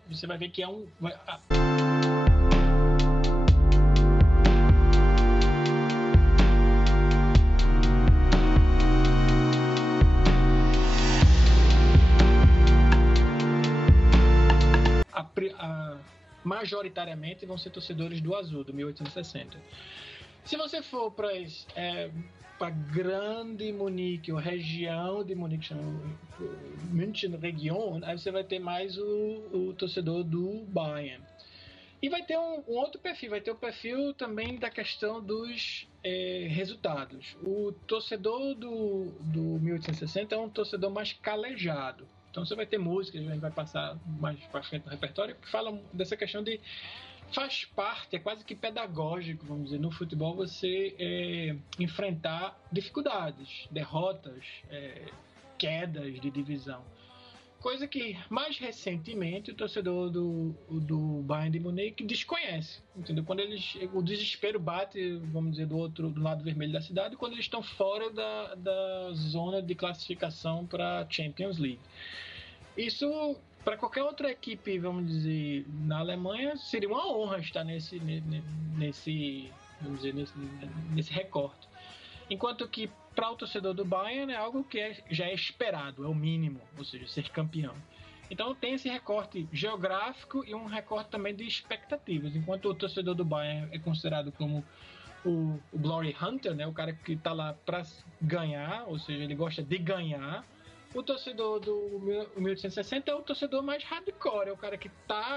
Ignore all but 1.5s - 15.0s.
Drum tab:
CC |----------------|----------------|----------------|----------------|
HH |x-x-x---x---x-x-|x-x-x---x---x-x-|x-x-x---x---x-x-|x-x-x---x---x-x-|
SD |--------o-------|--------o-------|--------o-------|--------o-------|
BD |------o---------|o-----o---o-----|------o---------|o-----o---o-----|

CC |----------------|x---------------|----------------|
HH |x-x-x---x---x-x-|x-x-x---x---x-x-|x-x-x---x---x-x-|
SD |--------o-------|--------o-----r-|--------o--r-rr-|
BD |------o---------|o-----o---o-----|------o---------|